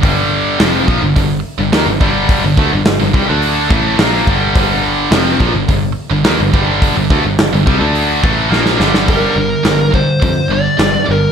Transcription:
<<
  \new Staff \with { instrumentName = "Lead electric guitar" } { \time 4/4 \key g \minor \tempo 4 = 106 r1 | r1 | r1 | r1 |
bes'4. c''4 d''4 bes'8 | }
  \new Staff \with { instrumentName = "Distorted electric guitar" } { \clef bass \time 4/4 \key g \minor <g, d g>4 <f, c f>8 <bes, f>16 <g, d>16 <g, d>8 r16 <g, d>16 <ees bes>16 <g, d>16 <g, d g>8~ | <g, d g>16 <g, d>16 <d a>16 <g, d>8 <g, d>16 <c g>16 <d a d'>8. <a, e a>8 <bes, f bes>8 <g, d g>8 | <g, d g>4 <f, c f>8 <bes, f>16 <g, d>16 <g, d>8 r16 <g, d>16 <ees bes>16 <g, d>16 <g, d g>8~ | <g, d g>16 <g, d>16 <d a>16 <g, d>8 <g, d>16 <c g>16 <d a d'>8. <a, e a>8 <bes, f bes>8 <g, d g>8 |
<g, d g>8 <g, d>8 <g, d>8 <g, d>8 <g, d>8 <g, d>8 <g, d>8 <g, d>8 | }
  \new Staff \with { instrumentName = "Distorted electric guitar" } { \clef bass \time 4/4 \key g \minor <g, d g>4 <f, c f>8 <bes, f>16 <g, d>16 <g, d>8 r16 <g, d>16 <ees bes>16 <g, d>16 <g, d g>8~ | <g, d g>16 <g, d>16 <d a>16 <g, d>8 <g, d>16 <c g>16 <d a d'>8. <a, e a>8 <bes, f bes>8 <g, d g>8 | <g, d g>4 <f, c f>8 <bes, f>16 <g, d>16 <g, d>8 r16 <g, d>16 <ees bes>16 <g, d>16 <g, d g>8~ | <g, d g>16 <g, d>16 <d a>16 <g, d>8 <g, d>16 <c g>16 <d a d'>8. <a, e a>8 <bes, f bes>8 <g, d g>8 |
<g, d g>8 <g, d>8 <g, d>8 <g, d>8 <g, d>8 <g, d>8 <g, d>8 <g, d>8 | }
  \new Staff \with { instrumentName = "Picked electric bass" } { \clef bass \time 4/4 \key g \minor g,,4 f,,8 bes,,16 g,,16 g,,8 r16 g,,16 ees,16 g,,16 g,,8~ | g,,16 g,,16 d,16 g,,8 g,,16 c,16 d,8. a,,8 bes,,8 g,,8 | g,,4 f,,8 bes,,16 g,,16 g,,8 r16 g,,16 ees,16 g,,16 g,,8~ | g,,16 g,,16 d,16 g,,8 g,,16 c,16 d,8. a,,8 bes,,8 g,,8 |
g,,8 g,,8 g,,4 f,8 g,,8 g,,8 g,,8 | }
  \new DrumStaff \with { instrumentName = "Drums" } \drummode { \time 4/4 <hho bd>4 <hho sn>8 bd8 <hho bd>4 <hho sn>8 bd8 | <hho bd>8 bd8 <hho sn>8 bd8 hho8 bd8 <hho sn>8 bd8 | <hho bd>4 <hho sn>8 bd8 <hho bd>4 <hho sn>8 bd8 | <hho bd>8 bd8 <hho sn>8 bd8 hho8 bd8 sn16 sn16 sn16 sn16 |
<hho bd>4 <hho sn>8 bd8 <hho bd>4 <hho sn>4 | }
>>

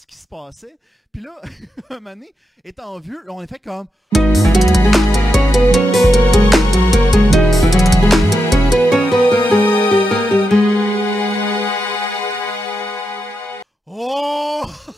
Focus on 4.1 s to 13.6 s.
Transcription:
<<
  \new Staff \with { instrumentName = "String section" } { \time 4/4 \key gis \minor \tempo 4 = 151 << { <gis' dis'' b''>1 | <ais' cis'' cis'''>1 | <gis' e'' b''>1 | <ais' dis'' dis'''>1 |
<gis gis' b' fis''>1~ | <gis gis' b' fis''>1 | } \\ { fis''1~ | fis''1~ | fis''1 | g''1 |
r1 | r1 | } >> }
  \new Staff \with { instrumentName = "Synth keys" } { \time 4/4 \key gis \minor <gis dis' fis' b'>1 | <fis fis' ais' cis''>1 | <e e' fis' gis'>1 | r1 |
r1 | r1 | }
  \new Staff \with { instrumentName = "Nylon-string guitar" } { \time 4/4 \key gis \minor <dis' dis''>8. <e e'>16 <fis fis'>8. <gis gis'>8. <ais ais'>8 <cis' cis''>8 <b b'>8 | <cis' cis''>8 <b b'>8 <ais ais'>8 <gis gis'>4 <fis fis'>8 <ais ais'>8 <gis gis'>8 | <dis' dis''>8. <e e'>16 <fis fis'>8. <gis gis'>8. <ais ais'>8 <cis' cis''>8 <b b'>8 | <cis' cis''>8 <b b'>8 <ais ais'>8 <gis gis'>4 <g g'>8 <ais ais'>8 <g g'>8 |
gis2. r4 | r1 | }
  \new Staff \with { instrumentName = "808-style bass" } { \clef bass \time 4/4 \key gis \minor gis,,8 gis,16 gis,,8 dis,16 gis,,4. gis,,8 fis,,8 | r8. fis,,8. fis,,4 ais,,8 fis,,8 fis,,8 | e,,8 dis,,16 e,,8. e,,8. gis,16 r8 e,,8 r8 | r1 |
r1 | r1 | }
  \new DrumStaff \with { instrumentName = "Drums" } \drummode { \time 4/4 hh8 hho8 \tuplet 3/2 { hh16 hh16 hh16 hh16 r16 r16 } <hc hh sn>8 hh8 hh8 hh8 | hh8 hho8 hh8 hh8 <hc hh sn>8 hh8 hh8 hh8 | hh8 hho8 \tuplet 3/2 { hh16 hh16 hh16 hh16 r16 r16 } <hc hh sn>8 hh8 hh8 hh8 | r4 r4 r4 r4 |
r4 r4 r4 r4 | r4 r4 r4 r4 | }
>>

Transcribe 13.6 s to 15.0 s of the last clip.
Oh!